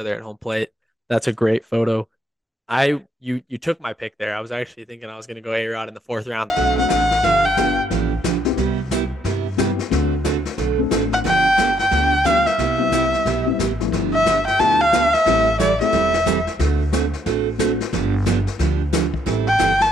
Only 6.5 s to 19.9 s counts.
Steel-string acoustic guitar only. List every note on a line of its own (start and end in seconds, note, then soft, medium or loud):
6.56 6.78 D3 medium
6.56 6.78 A3 medium
6.56 6.78 C4 medium
6.56 6.78 F#4 medium
6.56 6.78 A4 medium
6.90 7.01 D3 medium
6.90 7.01 A3 medium
6.90 7.02 C4 medium
6.90 7.02 F#4 medium
6.90 7.02 A4 medium
7.24 7.45 D3 medium
7.24 7.45 F3 medium
7.24 7.45 B3 medium
7.24 7.45 D4 medium
7.24 7.45 G4 medium
7.58 7.69 D3 medium
7.58 7.69 F3 medium
7.58 7.69 B3 medium
7.58 7.69 D4 medium
7.58 7.69 G4 medium
7.91 8.12 D3 medium
7.91 8.12 F3 medium
7.91 8.12 B3 medium
7.91 8.12 D4 medium
7.91 8.12 G4 medium
8.24 8.36 D3 medium
8.24 8.36 F3 medium
8.24 8.36 B3 medium
8.24 8.36 D4 medium
8.24 8.36 G4 medium
8.58 8.79 C3 medium
8.58 8.79 G3 medium
8.58 8.79 B3 medium
8.58 8.79 E4 medium
8.58 8.79 G4 medium
8.91 9.03 C3 medium
8.91 9.03 G3 medium
8.91 9.03 B3 medium
8.91 9.03 E4 medium
8.91 9.03 G4 medium
9.25 9.46 C3 medium
9.25 9.46 G3 medium
9.25 9.46 B3 medium
9.25 9.46 E4 medium
9.25 9.46 G4 medium
9.58 9.69 C3 medium
9.58 9.70 G3 medium
9.58 9.70 B3 medium
9.58 9.70 E4 medium
9.58 9.70 G4 medium
9.92 10.13 D3 medium
9.92 10.13 A3 medium
9.92 10.13 C4 medium
9.92 10.13 F#4 medium
9.92 10.13 A4 medium
10.25 10.36 D3 medium
10.25 10.36 A3 medium
10.25 10.36 C4 medium
10.25 10.36 F#4 medium
10.25 10.37 A4 medium
10.58 10.79 D3 medium
10.58 10.79 A3 medium
10.58 10.79 C4 medium
10.58 10.79 F#4 medium
10.58 10.79 A4 medium
10.91 11.03 D3 medium
10.91 11.03 A3 medium
10.91 11.03 C4 medium
10.91 11.03 F#4 medium
10.91 11.03 A4 medium
11.24 11.46 D3 medium
11.24 11.46 F3 medium
11.24 11.46 B3 medium
11.24 11.46 D4 medium
11.24 11.46 G4 medium
11.58 11.69 D3 medium
11.58 11.69 F3 medium
11.58 11.69 B3 medium
11.58 11.70 D4 medium
11.58 11.70 G4 medium
11.91 12.13 D3 medium
11.91 12.13 F3 medium
11.91 12.13 B3 medium
11.91 12.13 D4 medium
11.91 12.13 G4 medium
12.24 12.36 D3 medium
12.24 12.36 F3 medium
12.24 12.36 B3 medium
12.24 12.37 D4 medium
12.24 12.37 G4 medium
12.59 12.80 C3 medium
12.59 12.80 G3 medium
12.59 12.80 B3 medium
12.59 12.80 E4 medium
12.59 12.80 G4 medium
12.92 13.03 C3 medium
12.92 13.04 G3 medium
12.92 13.04 B3 medium
12.92 13.04 E4 medium
12.92 13.04 G4 medium
13.26 13.47 C3 medium
13.26 13.47 G3 medium
13.26 13.47 B3 medium
13.26 13.47 E4 medium
13.26 13.47 G4 medium
13.60 13.71 C3 medium
13.60 13.71 G3 medium
13.60 13.71 B3 medium
13.60 13.71 E4 medium
13.60 13.71 G4 medium
13.93 14.14 D3 medium
13.93 14.14 F3 medium
13.93 14.14 B3 medium
13.93 14.14 D4 medium
13.93 14.14 G4 medium
14.26 14.37 D3 medium
14.26 14.37 F3 medium
14.26 14.37 B3 medium
14.26 14.37 D4 medium
14.26 14.38 G4 medium
14.59 14.80 D3 medium
14.59 14.81 F3 medium
14.59 14.81 B3 medium
14.59 14.81 D4 medium
14.59 14.81 G4 medium
14.94 15.04 D3 medium
14.94 15.04 F3 medium
14.94 15.05 B3 medium
14.94 15.05 D4 medium
14.94 15.05 G4 medium
15.26 15.47 E3 medium
15.26 15.47 G3 medium
15.26 15.47 C4 medium
15.26 15.48 E4 medium
15.26 15.48 A4 medium
15.59 15.71 E3 medium
15.59 15.71 G3 medium
15.59 15.71 C4 medium
15.59 15.71 E4 medium
15.59 15.71 A4 medium
15.92 16.14 E3 medium
15.92 16.14 G3 medium
15.92 16.14 C4 medium
15.92 16.14 E4 medium
15.92 16.14 A4 medium
16.26 16.37 E3 medium
16.26 16.37 G3 medium
16.26 16.38 C4 medium
16.26 16.38 E4 medium
16.26 16.38 A4 medium
16.60 16.81 D3 medium
16.60 16.81 A3 medium
16.60 16.81 C4 medium
16.60 16.81 F#4 medium
16.60 16.81 A4 medium
16.93 17.04 D3 medium
16.93 17.04 A3 medium
16.93 17.04 C4 medium
16.93 17.04 F#4 medium
16.93 17.05 A4 medium
17.26 17.47 D3 medium
17.26 17.47 A3 medium
17.26 17.47 C4 medium
17.26 17.47 F#4 medium
17.26 17.48 A4 medium
17.59 17.71 D3 medium
17.59 17.71 A3 medium
17.59 17.71 C4 medium
17.59 17.71 F#4 medium
17.59 17.71 A4 medium
17.93 18.14 D3 medium
17.93 18.14 F3 medium
17.93 18.14 B3 medium
17.93 18.14 D4 medium
17.93 18.14 G4 medium
18.26 18.37 D3 medium
18.26 18.37 F3 medium
18.26 18.38 B3 medium
18.26 18.38 D4 medium
18.26 18.38 G4 medium
18.60 18.81 D3 medium
18.60 18.81 F3 medium
18.60 18.81 B3 medium
18.60 18.81 D4 medium
18.60 18.81 G4 medium
18.93 19.04 D3 medium
18.93 19.04 F3 medium
18.93 19.04 B3 medium
18.93 19.04 D4 medium
18.93 19.04 G4 medium
19.26 19.47 E3 medium
19.26 19.47 G3 medium
19.26 19.47 C4 medium
19.26 19.48 E4 medium
19.26 19.48 A4 medium
19.59 19.70 E3 medium
19.59 19.71 G3 medium
19.59 19.71 C4 medium
19.59 19.71 E4 medium
19.59 19.71 A4 medium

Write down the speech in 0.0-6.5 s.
other at home plate. That's a great photo. I you you took my pick there. I was actually thinking I was going to go A Rod in the fourth round.